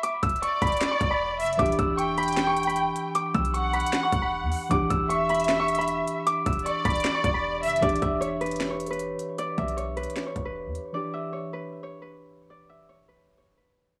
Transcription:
<<
  \new Staff \with { instrumentName = "Harp" } { \time 4/4 \key e \dorian \tempo 4 = 154 d'''8 e'''8 cis'''8 b''8. cis'''8 b''4~ b''16 | d'''8 e'''8 cis'''8 b''8. cis'''8 b''4~ b''16 | d'''8 e'''8 cis'''8 b''8. cis'''8 b''4~ b''16 | d'''8 e'''8 cis'''8 b''8. cis'''8 b''4~ b''16 |
d'''8 e'''8 cis'''8 b''8. cis'''8 b''4~ b''16 | d''8 e''8 cis''8 b'8. cis''8 b'4~ b'16 | d''8 e''8 cis''8 b'8. cis''8 b'4~ b'16 | d''8 e''8 cis''8 b'8. cis''8 b'4~ b'16 |
d''8 e''8 cis''8 b'8. cis''8 b'4~ b'16 | }
  \new Staff \with { instrumentName = "Violin section" } { \time 4/4 \key e \dorian r4 d''2~ d''8 e''8 | r4 g''2. | r4 fis''2. | r4 e''2. |
r4 d''2~ d''8 e''8 | r1 | r1 | r1 |
r1 | }
  \new Staff \with { instrumentName = "Synth keys" } { \time 4/4 \key e \dorian r1 | <e d' g'>1~ | <e d' g'>1 | <e d' g'>1~ |
<e d' g'>1 | <e d' g'>1~ | <e d' g'>1 | <e d' g'>1~ |
<e d' g'>1 | }
  \new Staff \with { instrumentName = "808-style bass" } { \clef bass \time 4/4 \key e \dorian r8 e,,8 r8 e,,8 r8 e,,4 fis,,8 | e,,8 e,,2. r8 | r8 b,,4~ b,,16 r8. e,,8. e,16 r8 | e,,8 e,,2. r8 |
r8 e,,8 r8 e,,8 r8 e,,4 fis,,8 | e,,8 e,,2. r8 | r8 b,,4~ b,,16 r8. e,,8. e,16 r8 | r1 |
r1 | }
  \new DrumStaff \with { instrumentName = "Drums" } \drummode { \time 4/4 \tuplet 3/2 { hh16 r16 r16 <hh bd>16 hh16 hh16 } hh8 <hh bd>32 hh32 hh32 hh32 <hc hh sn>8 <hh bd>8 \tuplet 3/2 { r16 r16 r16 <hh hho>16 hh16 hh16 } | \tuplet 3/2 { <hh bd>16 hh16 hh16 <hh bd>16 r16 r16 } hh8 hh32 hh32 hh32 hh32 \tuplet 3/2 { <hc hh sn>16 r16 r16 hh16 hh16 hh16 } hh8 hh8 | hh8 <hh bd>16 hh16 \tuplet 3/2 { hh16 r16 r16 hh16 hh16 hh16 } <hc hh sn>8 <hh bd>8 r8 hho8 | <hh bd>8 <hh bd>8 hh8 hh32 hh32 hh32 hh32 \tuplet 3/2 { <hc hh sn>16 r16 r16 hh16 hh16 hh16 } hh8 hh8 |
\tuplet 3/2 { hh16 r16 r16 <hh bd>16 hh16 hh16 } hh8 <hh bd>32 hh32 hh32 hh32 <hc hh sn>8 <hh bd>8 \tuplet 3/2 { r16 r16 r16 <hh hho>16 hh16 hh16 } | \tuplet 3/2 { <hh bd>16 hh16 hh16 <hh bd>16 r16 r16 } hh8 hh32 hh32 hh32 hh32 \tuplet 3/2 { <hc hh sn>16 r16 r16 hh16 hh16 hh16 } hh8 hh8 | hh8 <hh bd>16 hh16 \tuplet 3/2 { hh16 r16 r16 hh16 hh16 hh16 } <hc hh sn>8 <hh bd>8 r8 hh8 | r4 r4 r4 r4 |
r4 r4 r4 r4 | }
>>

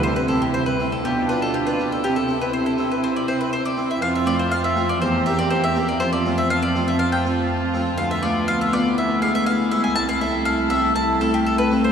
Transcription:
<<
  \new Staff \with { instrumentName = "Violin section" } { \time 4/4 \key c \major \tempo 4 = 121 g''1~ | g''1 | a''2 bes''2 | a''1~ |
\key a \minor a''2 gis''2 | a''1 | }
  \new Staff \with { instrumentName = "Mandolin" } { \time 4/4 \key c \major c''16 b'16 a'16 g'16 c''16 b'8 a'16 g'8 b'16 a'16 g'16 b'8 a'16 | g'16 a'8 b'16 c''16 a'8 b'16 c''16 d''16 c''16 b'16 c''16 d''8 e''16 | f''16 e''16 d''16 c''16 f''16 e''8 d''16 c''8 e''16 d''16 c''16 e''8 d''16 | c''16 d''8 e''16 f''16 d''8 e''16 f''16 g''16 r4. |
\key a \minor f''16 e''16 d''8 f''16 e''16 d''8 e''8 f''16 e''16 f''8 e''16 gis''16 | a''16 f''16 e''8 f''8 e''8 a''8 a'16 g'16 a'16 b'8 c''16 | }
  \new Staff \with { instrumentName = "Violin section" } { \time 4/4 \key c \major e'2 f'2 | e'1 | f'2 g'2 | f'1~ |
\key a \minor f'2 e'2~ | e'1 | }
  \new Staff \with { instrumentName = "Harpsichord" } { \time 4/4 \key c \major r8 <c' e'>4 <c' e'>8 r8 <d' f'>4 <d' f'>8 | r8 <c' e'>4 <c' e'>8 r8 <c' e'>4 <c' e'>8 | r8 <a c' f'>4 <a c' f'>8 r8 <bes c' g'>4 <bes c' g'>8 | r8 <a c' f'>4 <a c' f'>8 r8 <a c' f'>4 <a c' f'>8 |
\key a \minor r8 <a b f'>4 <a b f'>8 r8 <gis b e'>4 <gis b e'>8 | r8 <a c' e'>4 <a c' e'>8 r8 <a c' e'>4 <a c' e'>8 | }
  \new Staff \with { instrumentName = "Harpsichord" } { \clef bass \time 4/4 \key c \major c2 b,2 | c1 | f,2 e,2 | f,1 |
\key a \minor d,1 | c,1 | }
  \new Staff \with { instrumentName = "Viola section" } { \time 4/4 \key c \major c'2 d'2 | c'1~ | c'1 | c'1 |
\key a \minor b1 | a1 | }
  \new Staff \with { instrumentName = "Cello section" } { \clef bass \time 4/4 \key c \major c2 b,2 | c1 | f,2 e,2 | f,1 |
\key a \minor d,1 | c,1 | }
>>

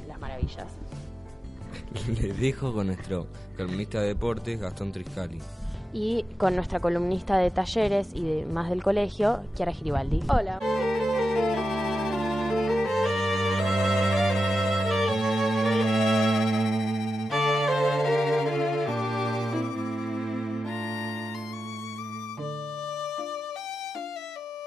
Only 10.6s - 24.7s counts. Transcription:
<<
  \new Staff \with { instrumentName = "Violin" } { \time 3/4 \key d \minor \tempo 4 = 80 a''2. | bes''2. | g''2. | f''2 d'''4~ |
d'''4 bes''8. c'''16 cis'''8 d'''8 | d''4. g''8 f''16 e''16 d''8 | }
  \new Staff \with { instrumentName = "Viola" } { \time 3/4 \key d \minor c''16 bes'16 c''16 bes'16 a'16 g'8. f'8 a'16 bes'16 | c''16 d''8. e''8. f''16 e''8. d''16 | cis''8. d''16 e''4 r4 | d''8 c''8 bes'8 a'8 g'8. e'16 |
e'4 f'4 r4 | r4 d'4 d'4 | }
  \new Staff \with { instrumentName = "Violin" } { \time 3/4 \key d \minor a'16 g'16 a'16 g'16 f'16 e'8. d'8 f'16 g'16 | a'16 bes'8. c''8. d''16 c''8. bes'16 | a'8. bes'16 cis''4 r4 | a'8 a'8 g'8 f'8 d'8. c'16 |
c'4 d'4 r4 | r4 f'4 f'4 | }
  \new Staff \with { instrumentName = "Cello" } { \clef bass \time 3/4 \key d \minor d,2. | g,2. | a,2. | d2 bes,4 |
a,2~ a,8. r16 | d4 r2 | }
>>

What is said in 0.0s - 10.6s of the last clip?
las maravillas. Les dejo con nuestro columnista de deportes, Gastón Triscali. Y con nuestra columnista de talleres y de más del colegio, Chiara Giribaldi. Hola,